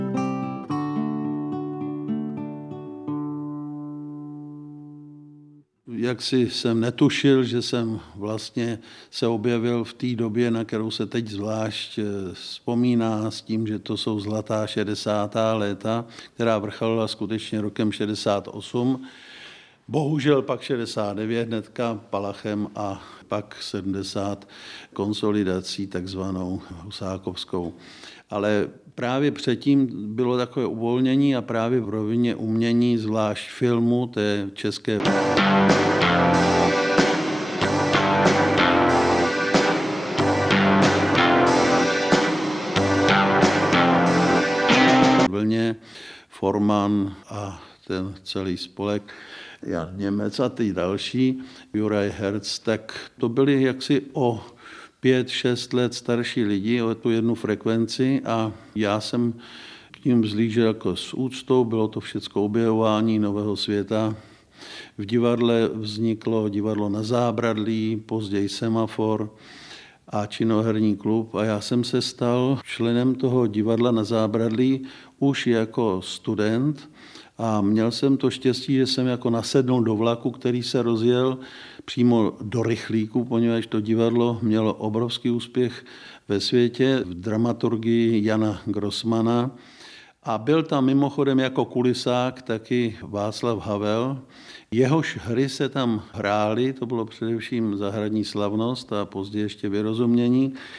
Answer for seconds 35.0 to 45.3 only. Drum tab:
HH |o---o---o---o---|o---o---o---o---|o---o---o---o---|o---o---o-------|
SD |----o-------o---|--o-o-------o---|----o-------o---|----o-------oooo|
BD |o-o---o---------|o-o---o---------|o-o---o---------|o-o---o---------|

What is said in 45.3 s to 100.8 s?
vlně, Forman a ten celý spolek, Jan Němec a ty další, Juraj Herz, tak to byli jaksi o pět, šest let starší lidi, o tu jednu frekvenci a já jsem k ním vzlížel jako s úctou, bylo to všechno objevování nového světa, v divadle vzniklo divadlo na zábradlí, později semafor a činoherní klub a já jsem se stal členem toho divadla na zábradlí už jako student a měl jsem to štěstí, že jsem jako nasednul do vlaku, který se rozjel přímo do rychlíku, poněvadž to divadlo mělo obrovský úspěch ve světě v dramaturgii Jana Grossmana. A byl tam mimochodem jako kulisák taky Václav Havel, Jehož hry se tam hrály, to bylo především zahradní slavnost a později ještě vyrozumění,